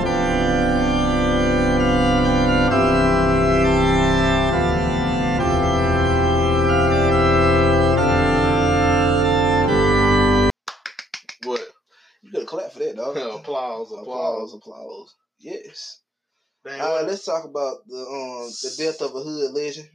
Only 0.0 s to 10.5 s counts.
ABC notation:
X:1
M:3/4
L:1/16
Q:1/4=69
K:C
V:1 name="Pipe organ"
g8 f2 g f | e4 a8 | g6 f d e4 | f6 a2 b4 |]
V:2 name="Pipe organ" clef=bass
[C,,,C,,F,B,D]12 | [C,,,C,,E,CG]8 [D,,,D,,F,B,F]4 | [E,,,E,,E,CG]12 | [F,,,F,,D,CA]8 [G,,,G,,D,B,G]4 |]